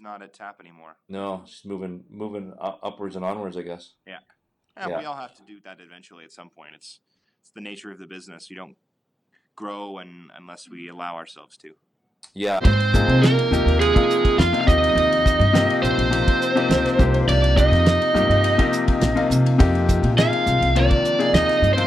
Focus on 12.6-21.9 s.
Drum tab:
RD |xx-xxx-xxx-xxx-x|xx-xxx-xxx-xxx-x|xx-xxx-xxx-xxx-x|xx-xxx-xxx-xxx-x|
HH |--p---p---p---p-|--p---p---p---p-|--p---p---p---p-|--p---p---p---p-|
SD |----o-------o---|----o-------oo--|---oo-------o---|----o-------oo--|
BD |o-o------o-o--o-|--o------o----o-|--o------o-o----|o-o------o------|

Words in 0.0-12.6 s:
not at Tap anymore. No, she's moving moving upwards and onwards, I guess. Yeah, Yeah. we all have to do that eventually at some point. It's it's the nature of the business. You don't grow and unless we allow ourselves to. Yeah,